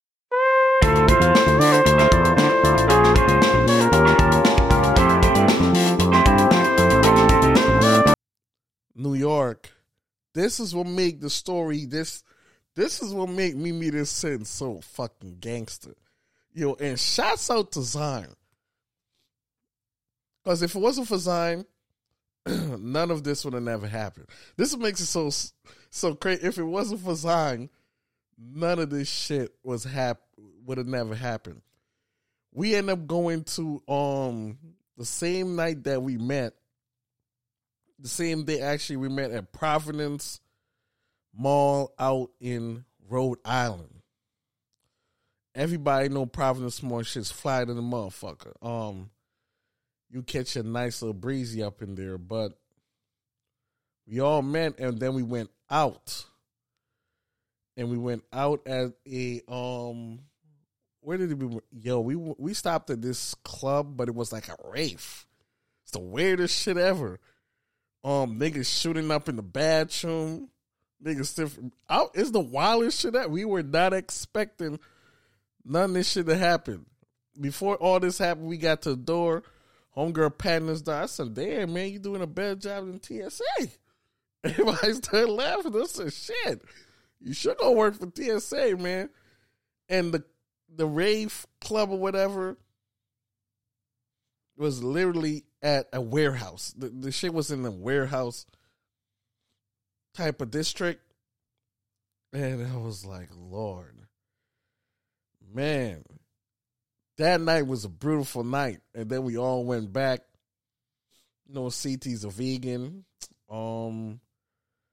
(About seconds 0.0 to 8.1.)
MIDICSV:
0, 0, Header, 1, 7, 480
1, 0, Start_track
1, 0, Key_signature, -1, "minor"
1, 0, Tempo, 518135
1, 762, Time_signature, 4, 2, 24, 8
1, 7540, End_track
2, 0, Start_track
2, 0, Title_t, "Flugelhorn"
2, 0, Program_c, 0, 56
2, 297, Note_on_c, 0, 72, 86
2, 765, Note_on_c, 0, 69, 88
2, 779, Note_off_c, 0, 72, 0
2, 1009, Note_on_c, 0, 72, 95
2, 1023, Note_off_c, 0, 69, 0
2, 1474, Note_on_c, 0, 74, 92
2, 1488, Note_off_c, 0, 72, 0
2, 1596, Note_on_c, 0, 72, 103
2, 1610, Note_off_c, 0, 74, 0
2, 2175, Note_off_c, 0, 72, 0
2, 2180, Note_on_c, 0, 72, 93
2, 2668, Note_on_c, 0, 68, 82
2, 2682, Note_off_c, 0, 72, 0
2, 2920, Note_on_c, 0, 72, 94
2, 2934, Note_off_c, 0, 68, 0
2, 3401, Note_off_c, 0, 72, 0
2, 3412, Note_on_c, 0, 73, 79
2, 3528, Note_on_c, 0, 70, 84
2, 3542, Note_off_c, 0, 73, 0
2, 4365, Note_off_c, 0, 70, 0
2, 6049, Note_on_c, 0, 72, 92
2, 6539, Note_on_c, 0, 69, 90
2, 6553, Note_off_c, 0, 72, 0
2, 7012, Note_on_c, 0, 72, 87
2, 7026, Note_off_c, 0, 69, 0
2, 7256, Note_on_c, 0, 74, 105
2, 7270, Note_off_c, 0, 72, 0
2, 7540, Note_off_c, 0, 74, 0
2, 7540, End_track
3, 0, Start_track
3, 0, Title_t, "Clean electric guitar"
3, 0, Program_c, 1, 27
3, 756, Note_on_c, 1, 65, 77
3, 760, Note_on_c, 1, 69, 75
3, 767, Note_on_c, 1, 72, 77
3, 770, Note_on_c, 1, 76, 88
3, 951, Note_off_c, 1, 65, 0
3, 953, Note_off_c, 1, 69, 0
3, 957, Note_off_c, 1, 72, 0
3, 958, Note_off_c, 1, 76, 0
3, 1003, Note_on_c, 1, 65, 61
3, 1007, Note_on_c, 1, 69, 57
3, 1014, Note_on_c, 1, 72, 62
3, 1016, Note_on_c, 1, 76, 58
3, 1114, Note_off_c, 1, 76, 0
3, 1115, Note_off_c, 1, 72, 0
3, 1117, Note_off_c, 1, 69, 0
3, 1118, Note_on_c, 1, 77, 54
3, 1120, Note_off_c, 1, 65, 0
3, 1126, Note_on_c, 1, 72, 53
3, 1128, Note_on_c, 1, 69, 47
3, 1131, Note_on_c, 1, 65, 49
3, 1232, Note_off_c, 1, 65, 0
3, 1236, Note_off_c, 1, 69, 0
3, 1238, Note_off_c, 1, 72, 0
3, 1250, Note_off_c, 1, 77, 0
3, 1836, Note_on_c, 1, 76, 76
3, 1842, Note_on_c, 1, 72, 69
3, 1847, Note_on_c, 1, 69, 69
3, 1850, Note_on_c, 1, 65, 67
3, 1945, Note_off_c, 1, 65, 0
3, 1947, Note_off_c, 1, 69, 0
3, 1948, Note_off_c, 1, 72, 0
3, 1952, Note_off_c, 1, 76, 0
3, 2670, Note_on_c, 1, 58, 74
3, 2676, Note_on_c, 1, 65, 81
3, 2680, Note_on_c, 1, 68, 79
3, 2685, Note_on_c, 1, 73, 85
3, 2868, Note_off_c, 1, 58, 0
3, 2871, Note_off_c, 1, 65, 0
3, 2873, Note_off_c, 1, 68, 0
3, 2875, Note_off_c, 1, 73, 0
3, 2909, Note_on_c, 1, 58, 64
3, 2918, Note_on_c, 1, 65, 65
3, 2921, Note_on_c, 1, 68, 73
3, 2928, Note_on_c, 1, 73, 75
3, 3027, Note_off_c, 1, 68, 0
3, 3030, Note_off_c, 1, 73, 0
3, 3031, Note_off_c, 1, 65, 0
3, 3034, Note_on_c, 1, 75, 59
3, 3038, Note_off_c, 1, 58, 0
3, 3038, Note_on_c, 1, 68, 52
3, 3042, Note_on_c, 1, 65, 56
3, 3049, Note_on_c, 1, 58, 49
3, 3144, Note_off_c, 1, 58, 0
3, 3145, Note_off_c, 1, 65, 0
3, 3149, Note_off_c, 1, 68, 0
3, 3158, Note_off_c, 1, 75, 0
3, 3753, Note_on_c, 1, 73, 74
3, 3758, Note_on_c, 1, 67, 76
3, 3762, Note_on_c, 1, 65, 70
3, 3765, Note_on_c, 1, 58, 62
3, 3864, Note_off_c, 1, 58, 0
3, 3866, Note_off_c, 1, 65, 0
3, 3869, Note_off_c, 1, 67, 0
3, 3874, Note_off_c, 1, 73, 0
3, 4590, Note_on_c, 1, 57, 78
3, 4595, Note_on_c, 1, 64, 80
3, 4602, Note_on_c, 1, 67, 80
3, 4608, Note_on_c, 1, 72, 94
3, 4788, Note_off_c, 1, 57, 0
3, 4790, Note_off_c, 1, 64, 0
3, 4794, Note_off_c, 1, 67, 0
3, 4797, Note_off_c, 1, 72, 0
3, 4830, Note_on_c, 1, 57, 64
3, 4838, Note_on_c, 1, 64, 66
3, 4840, Note_on_c, 1, 67, 75
3, 4844, Note_on_c, 1, 72, 67
3, 4943, Note_off_c, 1, 67, 0
3, 4943, Note_off_c, 1, 72, 0
3, 4947, Note_off_c, 1, 64, 0
3, 4947, Note_on_c, 1, 74, 61
3, 4952, Note_off_c, 1, 57, 0
3, 4954, Note_on_c, 1, 67, 63
3, 4959, Note_on_c, 1, 64, 53
3, 4963, Note_on_c, 1, 57, 53
3, 5063, Note_off_c, 1, 57, 0
3, 5065, Note_off_c, 1, 64, 0
3, 5068, Note_off_c, 1, 67, 0
3, 5081, Note_off_c, 1, 74, 0
3, 5668, Note_on_c, 1, 72, 72
3, 5676, Note_on_c, 1, 67, 77
3, 5682, Note_on_c, 1, 57, 62
3, 5682, Note_on_c, 1, 64, 67
3, 5783, Note_off_c, 1, 57, 0
3, 5787, Note_off_c, 1, 64, 0
3, 5790, Note_off_c, 1, 67, 0
3, 5795, Note_off_c, 1, 72, 0
3, 6517, Note_on_c, 1, 57, 82
3, 6523, Note_on_c, 1, 63, 71
3, 6531, Note_on_c, 1, 67, 87
3, 6532, Note_on_c, 1, 72, 81
3, 6711, Note_off_c, 1, 57, 0
3, 6714, Note_off_c, 1, 63, 0
3, 6718, Note_off_c, 1, 67, 0
3, 6719, Note_off_c, 1, 72, 0
3, 6752, Note_on_c, 1, 57, 70
3, 6758, Note_on_c, 1, 63, 70
3, 6762, Note_on_c, 1, 67, 73
3, 6767, Note_on_c, 1, 72, 71
3, 6872, Note_off_c, 1, 67, 0
3, 6872, Note_off_c, 1, 72, 0
3, 6874, Note_off_c, 1, 63, 0
3, 6876, Note_on_c, 1, 75, 58
3, 6882, Note_off_c, 1, 57, 0
3, 6883, Note_on_c, 1, 67, 63
3, 6885, Note_on_c, 1, 63, 49
3, 6893, Note_on_c, 1, 57, 46
3, 6988, Note_off_c, 1, 57, 0
3, 6990, Note_off_c, 1, 63, 0
3, 6993, Note_off_c, 1, 67, 0
3, 7005, Note_off_c, 1, 75, 0
3, 7540, End_track
4, 0, Start_track
4, 0, Title_t, "Tine electric piano"
4, 0, Program_c, 2, 4
4, 759, Note_on_c, 2, 64, 66
4, 764, Note_on_c, 2, 65, 58
4, 769, Note_on_c, 2, 69, 62
4, 769, Note_on_c, 2, 72, 73
4, 952, Control_c, 2, 64, 127
4, 1627, Note_off_c, 2, 64, 0
4, 1629, Note_off_c, 2, 65, 0
4, 1631, Note_off_c, 2, 69, 0
4, 1632, Note_off_c, 2, 72, 0
4, 1964, Note_on_c, 2, 64, 69
4, 1966, Note_on_c, 2, 65, 67
4, 1971, Note_on_c, 2, 69, 64
4, 1974, Note_on_c, 2, 74, 74
4, 2396, Note_off_c, 2, 64, 0
4, 2397, Note_off_c, 2, 65, 0
4, 2400, Note_off_c, 2, 69, 0
4, 2401, Note_off_c, 2, 74, 0
4, 2436, Note_on_c, 2, 64, 59
4, 2439, Note_on_c, 2, 65, 56
4, 2443, Note_on_c, 2, 69, 55
4, 2451, Note_on_c, 2, 74, 62
4, 2656, Note_off_c, 2, 64, 0
4, 2657, Note_off_c, 2, 65, 0
4, 2659, Note_off_c, 2, 69, 0
4, 2663, Note_off_c, 2, 74, 0
4, 2679, Note_on_c, 2, 61, 67
4, 2681, Note_on_c, 2, 65, 63
4, 2684, Note_on_c, 2, 68, 62
4, 2689, Note_on_c, 2, 72, 75
4, 2694, Control_c, 2, 64, 0
4, 2833, Control_c, 2, 64, 127
4, 3546, Note_off_c, 2, 61, 0
4, 3547, Note_off_c, 2, 65, 0
4, 3549, Note_off_c, 2, 68, 0
4, 3551, Note_off_c, 2, 72, 0
4, 3632, Note_on_c, 2, 61, 74
4, 3639, Note_on_c, 2, 65, 65
4, 3639, Note_on_c, 2, 67, 66
4, 3645, Note_on_c, 2, 70, 80
4, 3651, Control_c, 2, 64, 0
4, 3806, Control_c, 2, 64, 127
4, 3853, Note_off_c, 2, 61, 0
4, 3857, Note_off_c, 2, 65, 0
4, 3857, Note_off_c, 2, 67, 0
4, 3860, Note_off_c, 2, 70, 0
4, 3870, Note_on_c, 2, 61, 70
4, 3874, Note_on_c, 2, 65, 61
4, 3877, Note_on_c, 2, 67, 64
4, 3881, Note_on_c, 2, 81, 76
4, 4308, Note_off_c, 2, 61, 0
4, 4311, Note_off_c, 2, 65, 0
4, 4312, Note_off_c, 2, 67, 0
4, 4314, Note_off_c, 2, 81, 0
4, 4351, Note_on_c, 2, 61, 75
4, 4351, Note_on_c, 2, 65, 70
4, 4359, Note_on_c, 2, 70, 82
4, 4360, Note_on_c, 2, 67, 67
4, 4573, Note_off_c, 2, 61, 0
4, 4573, Note_off_c, 2, 65, 0
4, 4577, Note_off_c, 2, 67, 0
4, 4577, Note_off_c, 2, 70, 0
4, 4595, Note_on_c, 2, 60, 87
4, 4596, Note_on_c, 2, 64, 77
4, 4599, Note_on_c, 2, 67, 77
4, 4605, Note_on_c, 2, 69, 91
4, 4615, Control_c, 2, 64, 0
4, 4792, Control_c, 2, 64, 127
4, 5464, Note_off_c, 2, 60, 0
4, 5465, Note_off_c, 2, 64, 0
4, 5466, Note_off_c, 2, 67, 0
4, 5469, Note_off_c, 2, 69, 0
4, 5796, Note_on_c, 2, 60, 89
4, 5800, Note_on_c, 2, 64, 76
4, 5805, Note_on_c, 2, 67, 80
4, 5806, Note_on_c, 2, 72, 86
4, 6232, Note_off_c, 2, 60, 0
4, 6234, Note_off_c, 2, 64, 0
4, 6236, Note_off_c, 2, 67, 0
4, 6237, Note_off_c, 2, 72, 0
4, 6273, Note_on_c, 2, 60, 58
4, 6279, Note_on_c, 2, 64, 58
4, 6280, Note_on_c, 2, 67, 57
4, 6285, Note_on_c, 2, 69, 65
4, 6494, Note_off_c, 2, 60, 0
4, 6497, Note_off_c, 2, 64, 0
4, 6497, Note_off_c, 2, 67, 0
4, 6500, Note_off_c, 2, 69, 0
4, 6508, Note_on_c, 2, 60, 70
4, 6512, Note_on_c, 2, 63, 65
4, 6519, Note_on_c, 2, 67, 59
4, 6521, Note_on_c, 2, 69, 77
4, 6531, Control_c, 2, 64, 0
4, 6713, Control_c, 2, 64, 127
4, 7381, Note_off_c, 2, 60, 0
4, 7383, Note_off_c, 2, 63, 0
4, 7386, Note_off_c, 2, 67, 0
4, 7387, Note_off_c, 2, 69, 0
4, 7477, Note_on_c, 2, 60, 73
4, 7481, Note_on_c, 2, 64, 65
4, 7482, Note_on_c, 2, 66, 59
4, 7491, Note_on_c, 2, 69, 72
4, 7495, Control_c, 2, 64, 0
4, 7540, Note_off_c, 2, 60, 0
4, 7540, Note_off_c, 2, 64, 0
4, 7540, Note_off_c, 2, 66, 0
4, 7540, Note_off_c, 2, 69, 0
4, 7540, End_track
5, 0, Start_track
5, 0, Title_t, "Fretless electric bass"
5, 0, Program_c, 3, 35
5, 762, Note_on_c, 3, 38, 82
5, 1038, Note_off_c, 3, 38, 0
5, 1110, Note_on_c, 3, 40, 81
5, 1207, Note_off_c, 3, 40, 0
5, 1356, Note_on_c, 3, 38, 82
5, 1451, Note_off_c, 3, 38, 0
5, 1476, Note_on_c, 3, 50, 89
5, 1662, Note_off_c, 3, 50, 0
5, 1720, Note_on_c, 3, 38, 94
5, 1904, Note_off_c, 3, 38, 0
5, 1958, Note_on_c, 3, 40, 85
5, 2143, Note_off_c, 3, 40, 0
5, 2193, Note_on_c, 3, 50, 92
5, 2288, Note_off_c, 3, 50, 0
5, 2440, Note_on_c, 3, 38, 83
5, 2532, Note_off_c, 3, 38, 0
5, 2557, Note_on_c, 3, 33, 82
5, 2672, Note_off_c, 3, 33, 0
5, 2672, Note_on_c, 3, 34, 96
5, 2952, Note_off_c, 3, 34, 0
5, 3034, Note_on_c, 3, 37, 83
5, 3129, Note_off_c, 3, 37, 0
5, 3275, Note_on_c, 3, 34, 88
5, 3370, Note_off_c, 3, 34, 0
5, 3393, Note_on_c, 3, 46, 92
5, 3580, Note_off_c, 3, 46, 0
5, 3628, Note_on_c, 3, 39, 94
5, 3817, Note_off_c, 3, 39, 0
5, 3876, Note_on_c, 3, 39, 89
5, 4062, Note_off_c, 3, 39, 0
5, 4359, Note_on_c, 3, 37, 83
5, 4544, Note_off_c, 3, 37, 0
5, 4598, Note_on_c, 3, 41, 94
5, 4875, Note_off_c, 3, 41, 0
5, 4956, Note_on_c, 3, 43, 78
5, 5050, Note_off_c, 3, 43, 0
5, 5186, Note_on_c, 3, 41, 87
5, 5284, Note_off_c, 3, 41, 0
5, 5307, Note_on_c, 3, 53, 90
5, 5496, Note_off_c, 3, 53, 0
5, 5547, Note_on_c, 3, 41, 90
5, 5737, Note_off_c, 3, 41, 0
5, 5794, Note_on_c, 3, 43, 86
5, 5981, Note_off_c, 3, 43, 0
5, 6033, Note_on_c, 3, 53, 85
5, 6128, Note_off_c, 3, 53, 0
5, 6282, Note_on_c, 3, 41, 85
5, 6374, Note_off_c, 3, 41, 0
5, 6401, Note_on_c, 3, 32, 85
5, 6517, Note_off_c, 3, 32, 0
5, 6517, Note_on_c, 3, 33, 83
5, 6794, Note_off_c, 3, 33, 0
5, 6875, Note_on_c, 3, 36, 80
5, 6969, Note_off_c, 3, 36, 0
5, 7114, Note_on_c, 3, 33, 89
5, 7208, Note_off_c, 3, 33, 0
5, 7229, Note_on_c, 3, 45, 93
5, 7417, Note_off_c, 3, 45, 0
5, 7463, Note_on_c, 3, 38, 110
5, 7540, Note_off_c, 3, 38, 0
5, 7540, End_track
6, 0, Start_track
6, 0, Title_t, "Muted clean electric guitar strokes"
6, 1244, Note_on_c, 9, 29, 31
6, 1336, Note_off_c, 9, 29, 0
6, 1356, Note_on_c, 9, 29, 38
6, 1449, Note_off_c, 9, 29, 0
6, 1599, Note_on_c, 9, 29, 44
6, 1692, Note_off_c, 9, 29, 0
6, 1715, Note_on_c, 9, 29, 42
6, 1807, Note_off_c, 9, 29, 0
6, 1956, Note_on_c, 9, 29, 39
6, 2049, Note_off_c, 9, 29, 0
6, 2076, Note_on_c, 9, 29, 40
6, 2169, Note_off_c, 9, 29, 0
6, 2193, Note_on_c, 9, 29, 31
6, 2286, Note_off_c, 9, 29, 0
6, 2315, Note_on_c, 9, 29, 39
6, 2407, Note_off_c, 9, 29, 0
6, 2551, Note_on_c, 9, 29, 35
6, 2643, Note_off_c, 9, 29, 0
6, 3155, Note_on_c, 9, 29, 34
6, 3248, Note_off_c, 9, 29, 0
6, 3280, Note_on_c, 9, 29, 37
6, 3373, Note_off_c, 9, 29, 0
6, 3516, Note_on_c, 9, 29, 41
6, 3608, Note_off_c, 9, 29, 0
6, 3634, Note_on_c, 9, 29, 45
6, 3727, Note_off_c, 9, 29, 0
6, 3875, Note_on_c, 9, 29, 35
6, 3968, Note_off_c, 9, 29, 0
6, 3993, Note_on_c, 9, 29, 40
6, 4085, Note_off_c, 9, 29, 0
6, 4112, Note_on_c, 9, 29, 30
6, 4205, Note_off_c, 9, 29, 0
6, 4230, Note_on_c, 9, 29, 49
6, 4322, Note_off_c, 9, 29, 0
6, 4475, Note_on_c, 9, 29, 43
6, 4567, Note_off_c, 9, 29, 0
6, 5074, Note_on_c, 9, 29, 43
6, 5167, Note_off_c, 9, 29, 0
6, 5193, Note_on_c, 9, 29, 42
6, 5285, Note_off_c, 9, 29, 0
6, 5431, Note_on_c, 9, 29, 47
6, 5524, Note_off_c, 9, 29, 0
6, 5553, Note_on_c, 9, 29, 38
6, 5645, Note_off_c, 9, 29, 0
6, 5794, Note_on_c, 9, 29, 37
6, 5887, Note_off_c, 9, 29, 0
6, 5914, Note_on_c, 9, 29, 40
6, 6007, Note_off_c, 9, 29, 0
6, 6034, Note_on_c, 9, 29, 34
6, 6127, Note_off_c, 9, 29, 0
6, 6159, Note_on_c, 9, 29, 48
6, 6252, Note_off_c, 9, 29, 0
6, 6401, Note_on_c, 9, 29, 46
6, 6494, Note_off_c, 9, 29, 0
6, 6999, Note_on_c, 9, 29, 41
6, 7092, Note_off_c, 9, 29, 0
6, 7114, Note_on_c, 9, 29, 39
6, 7206, Note_off_c, 9, 29, 0
6, 7352, Note_on_c, 9, 29, 42
6, 7444, Note_off_c, 9, 29, 0
6, 7466, Note_on_c, 9, 29, 32
6, 7540, Note_off_c, 9, 29, 0
6, 7540, End_track
7, 0, Start_track
7, 0, Title_t, "Drums"
7, 764, Note_on_c, 9, 36, 90
7, 767, Note_on_c, 9, 42, 80
7, 857, Note_off_c, 9, 36, 0
7, 860, Note_off_c, 9, 42, 0
7, 884, Note_on_c, 9, 42, 34
7, 977, Note_off_c, 9, 42, 0
7, 1005, Note_on_c, 9, 36, 79
7, 1007, Note_on_c, 9, 42, 65
7, 1098, Note_off_c, 9, 36, 0
7, 1100, Note_off_c, 9, 42, 0
7, 1125, Note_on_c, 9, 42, 50
7, 1217, Note_off_c, 9, 42, 0
7, 1251, Note_on_c, 9, 38, 96
7, 1344, Note_off_c, 9, 38, 0
7, 1368, Note_on_c, 9, 42, 34
7, 1461, Note_off_c, 9, 42, 0
7, 1491, Note_on_c, 9, 46, 70
7, 1583, Note_off_c, 9, 46, 0
7, 1610, Note_on_c, 9, 42, 43
7, 1703, Note_off_c, 9, 42, 0
7, 1724, Note_on_c, 9, 42, 75
7, 1817, Note_off_c, 9, 42, 0
7, 1844, Note_on_c, 9, 42, 30
7, 1845, Note_on_c, 9, 38, 31
7, 1936, Note_off_c, 9, 42, 0
7, 1938, Note_off_c, 9, 38, 0
7, 1963, Note_on_c, 9, 36, 83
7, 1966, Note_on_c, 9, 42, 49
7, 2056, Note_off_c, 9, 36, 0
7, 2059, Note_off_c, 9, 42, 0
7, 2084, Note_on_c, 9, 42, 47
7, 2177, Note_off_c, 9, 42, 0
7, 2208, Note_on_c, 9, 38, 118
7, 2301, Note_off_c, 9, 38, 0
7, 2450, Note_on_c, 9, 42, 57
7, 2542, Note_off_c, 9, 42, 0
7, 2572, Note_on_c, 9, 42, 48
7, 2664, Note_off_c, 9, 42, 0
7, 2684, Note_on_c, 9, 42, 86
7, 2777, Note_off_c, 9, 42, 0
7, 2813, Note_on_c, 9, 38, 34
7, 2905, Note_off_c, 9, 38, 0
7, 2925, Note_on_c, 9, 36, 79
7, 2926, Note_on_c, 9, 42, 60
7, 3017, Note_off_c, 9, 36, 0
7, 3019, Note_off_c, 9, 42, 0
7, 3041, Note_on_c, 9, 42, 47
7, 3134, Note_off_c, 9, 42, 0
7, 3167, Note_on_c, 9, 38, 93
7, 3259, Note_off_c, 9, 38, 0
7, 3403, Note_on_c, 9, 46, 70
7, 3496, Note_off_c, 9, 46, 0
7, 3527, Note_on_c, 9, 42, 43
7, 3620, Note_off_c, 9, 42, 0
7, 3637, Note_on_c, 9, 42, 70
7, 3730, Note_off_c, 9, 42, 0
7, 3763, Note_on_c, 9, 38, 33
7, 3856, Note_off_c, 9, 38, 0
7, 3882, Note_on_c, 9, 36, 85
7, 3886, Note_on_c, 9, 42, 49
7, 3975, Note_off_c, 9, 36, 0
7, 3979, Note_off_c, 9, 42, 0
7, 3999, Note_on_c, 9, 42, 49
7, 4092, Note_off_c, 9, 42, 0
7, 4121, Note_on_c, 9, 38, 115
7, 4213, Note_off_c, 9, 38, 0
7, 4242, Note_on_c, 9, 36, 82
7, 4335, Note_off_c, 9, 36, 0
7, 4360, Note_on_c, 9, 36, 92
7, 4364, Note_on_c, 9, 42, 56
7, 4453, Note_off_c, 9, 36, 0
7, 4456, Note_off_c, 9, 42, 0
7, 4478, Note_on_c, 9, 42, 45
7, 4571, Note_off_c, 9, 42, 0
7, 4599, Note_on_c, 9, 42, 82
7, 4600, Note_on_c, 9, 36, 96
7, 4692, Note_off_c, 9, 36, 0
7, 4692, Note_off_c, 9, 42, 0
7, 4717, Note_on_c, 9, 42, 33
7, 4810, Note_off_c, 9, 42, 0
7, 4842, Note_on_c, 9, 36, 75
7, 4843, Note_on_c, 9, 42, 64
7, 4935, Note_off_c, 9, 36, 0
7, 4935, Note_off_c, 9, 42, 0
7, 4956, Note_on_c, 9, 42, 49
7, 5049, Note_off_c, 9, 42, 0
7, 5081, Note_on_c, 9, 38, 98
7, 5173, Note_off_c, 9, 38, 0
7, 5205, Note_on_c, 9, 38, 33
7, 5298, Note_off_c, 9, 38, 0
7, 5321, Note_on_c, 9, 46, 74
7, 5414, Note_off_c, 9, 46, 0
7, 5441, Note_on_c, 9, 42, 43
7, 5534, Note_off_c, 9, 42, 0
7, 5553, Note_on_c, 9, 42, 73
7, 5646, Note_off_c, 9, 42, 0
7, 5677, Note_on_c, 9, 38, 34
7, 5769, Note_off_c, 9, 38, 0
7, 5797, Note_on_c, 9, 36, 85
7, 5798, Note_on_c, 9, 42, 47
7, 5890, Note_off_c, 9, 36, 0
7, 5891, Note_off_c, 9, 42, 0
7, 5911, Note_on_c, 9, 42, 52
7, 6004, Note_off_c, 9, 42, 0
7, 6032, Note_on_c, 9, 38, 116
7, 6125, Note_off_c, 9, 38, 0
7, 6153, Note_on_c, 9, 42, 34
7, 6245, Note_off_c, 9, 42, 0
7, 6276, Note_on_c, 9, 42, 60
7, 6369, Note_off_c, 9, 42, 0
7, 6392, Note_on_c, 9, 42, 44
7, 6485, Note_off_c, 9, 42, 0
7, 6512, Note_on_c, 9, 42, 87
7, 6604, Note_off_c, 9, 42, 0
7, 6633, Note_on_c, 9, 42, 32
7, 6638, Note_on_c, 9, 38, 35
7, 6726, Note_off_c, 9, 42, 0
7, 6731, Note_off_c, 9, 38, 0
7, 6753, Note_on_c, 9, 42, 68
7, 6756, Note_on_c, 9, 36, 80
7, 6846, Note_off_c, 9, 42, 0
7, 6849, Note_off_c, 9, 36, 0
7, 6871, Note_on_c, 9, 42, 49
7, 6964, Note_off_c, 9, 42, 0
7, 6998, Note_on_c, 9, 38, 98
7, 7090, Note_off_c, 9, 38, 0
7, 7237, Note_on_c, 9, 46, 74
7, 7329, Note_off_c, 9, 46, 0
7, 7359, Note_on_c, 9, 42, 45
7, 7452, Note_off_c, 9, 42, 0
7, 7476, Note_on_c, 9, 42, 76
7, 7540, Note_off_c, 9, 42, 0
7, 7540, End_track
0, 0, End_of_file